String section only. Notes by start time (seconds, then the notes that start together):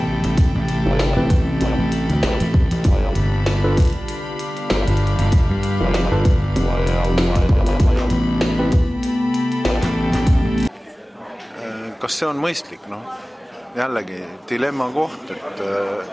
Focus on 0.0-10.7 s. Already playing: A4 G5 B5
2.85 D4
3.09 G4
3.54 F5
8.27 A4
8.75 G5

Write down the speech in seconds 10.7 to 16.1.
äh, kas see on mõistlik, noh, jällegi dilemma koht, et